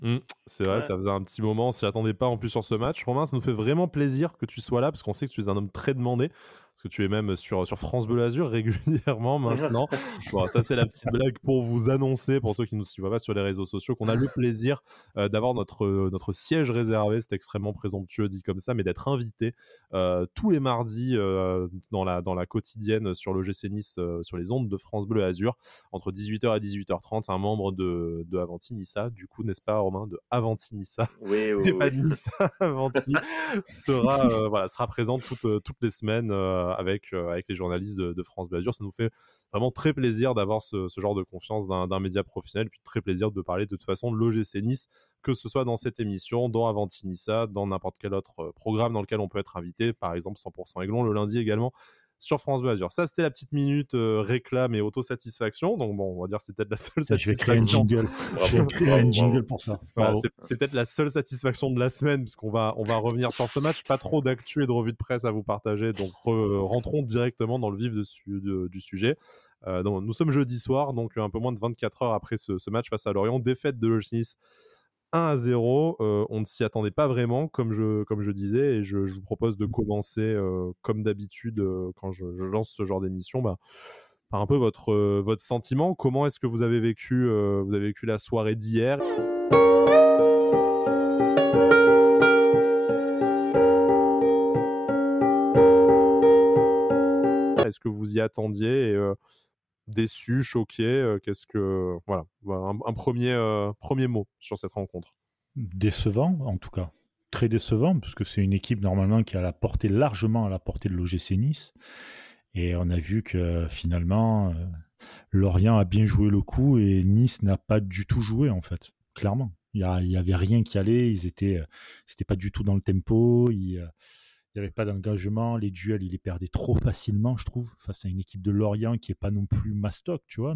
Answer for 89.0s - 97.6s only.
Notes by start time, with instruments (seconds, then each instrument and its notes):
Already playing: steel-string acoustic guitar A#2 D4 F4 G#4, resonator guitar played with a steel bar D5
89.18 steel-string acoustic guitar F4
89.50 steel-string acoustic guitar D#3 C#4 G4 A#4, resonator guitar played with a steel bar C#5
89.86 steel-string acoustic guitar G4, resonator guitar played with a steel bar D#5
90.19 steel-string acoustic guitar A#4
90.52 steel-string acoustic guitar D#3 G4
90.86 steel-string acoustic guitar C#4
91.19 steel-string acoustic guitar G4
91.37 resonator guitar played with a steel bar C#5
91.52 steel-string acoustic guitar D#3 C#4 G4 A#4
91.71 resonator guitar played with a steel bar A#4
91.87 steel-string acoustic guitar G4
92.20 steel-string acoustic guitar G4, resonator guitar played with a steel bar A#4
92.53 steel-string acoustic guitar D#3 G4
92.89 steel-string acoustic guitar C#4
93.21 steel-string acoustic guitar G4
93.54 steel-string acoustic guitar D#3 C#4 G4 A#4
93.88 steel-string acoustic guitar G4
94.21 steel-string acoustic guitar A#4
94.54 steel-string acoustic guitar D#3 G4
94.88 steel-string acoustic guitar C#4
95.21 steel-string acoustic guitar G4
95.54 steel-string acoustic guitar D#3 C#4 G4 A#4
95.88 steel-string acoustic guitar G4
96.22 steel-string acoustic guitar A#4
96.56 steel-string acoustic guitar D#3 G4
96.90 steel-string acoustic guitar C#4
97.23 steel-string acoustic guitar G4
97.56 steel-string acoustic guitar A#2 D4 F4 G#4, resonator guitar played with a steel bar C#5